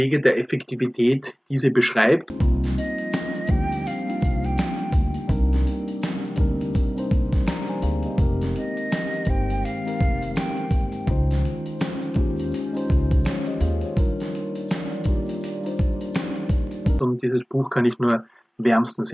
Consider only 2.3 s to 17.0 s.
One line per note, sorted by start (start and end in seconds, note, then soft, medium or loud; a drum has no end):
2.30 2.42 G#3 medium
2.30 2.41 C4 medium
2.30 2.42 C#4 medium
2.30 2.42 D#4 medium
2.30 2.42 F4 medium
2.30 5.25 F4 medium
2.30 2.42 G#4 loud
2.39 2.75 C2 loud
2.39 5.27 F3 medium
2.39 3.17 G3 medium
2.39 3.18 A#3 medium
2.39 11.04 A#3 medium
2.39 5.27 C4 medium
2.39 3.18 C4 medium
2.39 3.19 D#4 medium
2.39 kick loud
2.39 closed hi-hat medium
2.39 shaker medium
2.43 3.19 F4 medium
2.63 snare soft
2.63 closed hi-hat soft
2.63 shaker soft
2.78 3.52 D#5 medium
2.78 closed hi-hat medium
2.98 closed hi-hat soft
2.98 shaker soft
3.12 finger snap medium
3.12 snare loud
3.12 closed hi-hat medium
3.12 shaker medium
3.34 closed hi-hat soft
3.34 shaker soft
3.47 3.83 D2 medium
3.47 3.87 G3 medium
3.47 3.87 A#3 medium
3.47 3.88 D4 medium
3.47 3.88 D#4 medium
3.47 3.89 G5 loud
3.47 kick medium
3.47 closed hi-hat medium
3.47 shaker medium
3.52 3.89 G4 medium
3.70 closed hi-hat soft
3.70 shaker soft
3.85 4.47 F5 medium
3.85 closed hi-hat medium
3.85 shaker medium
4.06 4.92 G3 medium
4.06 4.92 A#3 medium
4.06 4.93 D4 medium
4.06 4.93 D#4 medium
4.06 closed hi-hat medium
4.06 shaker soft
4.10 4.94 F4 medium
4.20 4.56 C2 medium
4.20 kick loud
4.20 shaker medium
4.24 closed hi-hat medium
4.43 4.94 G5 medium
4.43 closed hi-hat soft
4.43 shaker soft
4.57 finger snap medium
4.57 snare loud
4.57 closed hi-hat medium
4.57 shaker medium
4.79 closed hi-hat soft
4.79 shaker medium
4.92 5.14 D2 medium
4.92 kick loud
4.92 closed hi-hat medium
4.92 shaker soft
5.14 closed hi-hat soft
5.14 shaker soft
5.28 5.63 C2 loud
5.28 8.16 C3 medium
5.28 6.06 G3 medium
5.28 6.07 C4 medium
5.28 8.16 C4 medium
5.28 6.07 D4 medium
5.28 6.08 D#4 medium
5.28 11.04 G4 medium
5.28 kick loud
5.28 closed hi-hat medium
5.28 shaker medium
5.32 6.08 A#4 medium
5.52 snare soft
5.52 closed hi-hat soft
5.52 shaker soft
5.67 closed hi-hat medium
5.88 closed hi-hat soft
5.88 shaker soft
6.01 finger snap medium
6.01 snare medium
6.01 closed hi-hat medium
6.01 shaker medium
6.24 closed hi-hat soft
6.24 shaker soft
6.36 6.72 D2 medium
6.36 6.76 G3 medium
6.36 6.76 C4 medium
6.36 6.77 D4 medium
6.36 6.77 D#4 medium
6.36 kick medium
6.36 closed hi-hat medium
6.36 shaker medium
6.40 6.78 A#4 medium
6.60 closed hi-hat soft
6.60 shaker soft
6.74 kick medium
6.74 closed hi-hat medium
6.74 shaker medium
6.95 7.81 G3 medium
6.95 7.81 C4 medium
6.95 7.82 D4 medium
6.95 7.83 D#4 medium
6.95 closed hi-hat soft
6.95 shaker soft
6.99 7.12 C5 loud
7.10 7.45 C2 medium
7.10 kick loud
7.10 closed hi-hat medium
7.10 shaker medium
7.33 kick medium
7.33 snare soft
7.33 closed hi-hat soft
7.33 shaker soft
7.46 7.68 D5 soft
7.46 7.68 A#5 medium
7.46 finger snap medium
7.46 snare loud
7.46 closed hi-hat medium
7.46 shaker medium
7.68 7.82 C5 medium
7.68 7.82 G#5 medium
7.68 closed hi-hat soft
7.68 shaker medium
7.82 8.04 D2 medium
7.82 8.04 G#4 medium
7.82 8.04 F5 medium
7.82 closed hi-hat medium
7.82 shaker soft
8.03 8.19 G4 medium
8.03 8.40 D#5 medium
8.03 closed hi-hat soft
8.03 shaker medium
8.17 8.53 F1 medium
8.17 16.82 D#3 medium
8.17 8.95 G#3 medium
8.17 11.04 G#3 medium
8.17 8.96 C4 medium
8.17 8.96 D#4 medium
8.17 8.97 G4 medium
8.17 kick loud
8.17 closed hi-hat medium
8.17 shaker medium
8.22 8.98 A#4 medium
8.41 snare soft
8.41 closed hi-hat medium
8.41 shaker soft
8.56 9.31 D#5 medium
8.56 closed hi-hat medium
8.77 closed hi-hat soft
8.77 shaker soft
8.90 finger snap medium
8.90 snare loud
8.90 closed hi-hat medium
8.90 shaker medium
9.13 closed hi-hat soft
9.13 shaker soft
9.25 9.61 G1 medium
9.25 9.65 G#3 medium
9.25 9.65 C4 medium
9.25 9.66 D#4 medium
9.25 9.67 G4 medium
9.25 kick medium
9.25 closed hi-hat medium
9.25 shaker medium
9.29 9.67 C5 medium
9.29 9.66 G5 loud
9.48 closed hi-hat soft
9.48 shaker soft
9.62 10.35 F5 loud
9.62 closed hi-hat medium
9.62 shaker medium
9.84 10.70 G#3 medium
9.84 10.71 C4 medium
9.84 10.71 D#4 medium
9.84 10.72 G4 medium
9.84 closed hi-hat medium
9.84 shaker soft
9.88 10.72 A#4 medium
9.98 10.34 F1 medium
9.98 kick loud
9.98 shaker medium
10.03 closed hi-hat medium
10.21 closed hi-hat medium
10.21 shaker soft
10.35 10.90 G5 medium
10.35 finger snap medium
10.35 snare loud
10.35 closed hi-hat medium
10.35 shaker medium
10.57 closed hi-hat soft
10.57 shaker medium
10.71 10.92 G1 medium
10.71 kick loud
10.71 closed hi-hat medium
10.71 shaker soft
10.92 closed hi-hat soft
10.92 shaker medium
11.06 11.42 C#2 loud
11.06 11.84 G#3 medium
11.06 11.85 C#4 medium
11.06 13.94 C#4 medium
11.06 11.86 D#4 medium
11.06 16.82 F4 medium
11.06 11.86 F4 medium
11.06 13.94 C5 medium
11.06 kick loud
11.06 closed hi-hat medium
11.06 shaker medium
11.11 11.87 C5 medium
11.30 snare soft
11.30 closed hi-hat soft
11.30 shaker soft
11.45 closed hi-hat medium
11.66 closed hi-hat soft
11.66 shaker soft
11.79 finger snap medium
11.79 snare loud
11.79 closed hi-hat medium
11.79 shaker medium
12.02 closed hi-hat soft
12.02 shaker soft
12.14 12.50 D#2 medium
12.14 12.54 G#3 medium
12.14 12.55 C#4 medium
12.14 12.55 D#4 medium
12.14 12.56 F4 medium
12.14 kick medium
12.14 closed hi-hat medium
12.14 shaker medium
12.19 12.56 G4 medium
12.37 closed hi-hat soft
12.37 shaker soft
12.52 closed hi-hat medium
12.52 shaker medium
12.73 13.59 G#3 medium
12.73 13.60 C#4 medium
12.73 13.60 D#4 medium
12.73 12.89 F4 medium
12.73 closed hi-hat medium
12.73 shaker soft
12.77 12.90 C5 medium
12.88 13.23 C#2 medium
12.88 kick loud
12.88 shaker medium
12.92 closed hi-hat medium
13.10 kick medium
13.10 closed hi-hat soft
13.10 shaker soft
13.24 13.46 F4 soft
13.24 13.46 C#5 medium
13.24 finger snap medium
13.24 snare loud
13.24 closed hi-hat medium
13.24 shaker medium
13.46 13.61 G4 medium
13.46 13.60 D#5 medium
13.46 closed hi-hat soft
13.46 shaker medium
13.60 13.82 D#2 medium
13.60 13.83 G#4 medium
13.60 13.82 F5 medium
13.60 closed hi-hat medium
13.60 shaker soft
13.81 13.98 F4 soft
13.81 14.18 C#5 medium
13.81 closed hi-hat soft
13.81 shaker medium
13.96 14.74 G3 medium
13.96 16.99 A#3 medium
13.96 14.74 D4 medium
13.96 14.75 D#4 medium
13.96 14.75 F4 medium
13.96 16.83 D5 medium
13.96 kick loud
13.96 closed hi-hat medium
13.96 shaker medium
14.00 14.76 A#4 loud
14.19 snare soft
14.19 closed hi-hat soft
14.19 shaker soft
14.35 closed hi-hat medium
14.55 closed hi-hat soft
14.55 shaker soft
14.68 finger snap medium
14.68 snare loud
14.68 closed hi-hat medium
14.68 shaker medium
14.91 closed hi-hat soft
14.91 shaker soft
15.04 15.43 G3 medium
15.04 15.44 D4 medium
15.04 15.45 D#4 medium
15.04 15.45 F4 medium
15.04 kick medium
15.04 closed hi-hat medium
15.04 shaker medium
15.09 15.46 G4 medium
15.26 closed hi-hat soft
15.26 shaker soft
15.41 closed hi-hat medium
15.41 shaker medium
15.63 16.49 G3 medium
15.63 16.49 D4 medium
15.63 16.50 D#4 medium
15.63 16.50 F4 medium
15.63 closed hi-hat soft
15.63 shaker soft
15.67 16.51 C5 medium
15.77 kick loud
15.77 shaker medium
15.81 closed hi-hat medium
16.00 closed hi-hat soft
16.00 shaker soft
16.14 finger snap medium
16.14 snare loud
16.14 closed hi-hat medium
16.14 shaker medium
16.36 closed hi-hat soft
16.36 shaker medium
16.49 kick medium
16.49 closed hi-hat medium
16.49 shaker soft
16.71 closed hi-hat soft
16.71 shaker soft
16.85 16.99 D#3 medium
16.85 16.99 G3 medium
16.85 16.99 C4 medium
16.85 16.99 D4 medium
16.85 16.99 D#4 medium
16.85 16.99 G4 medium
16.85 kick loud
16.85 closed hi-hat medium
16.85 shaker medium
16.90 16.99 A#4 loud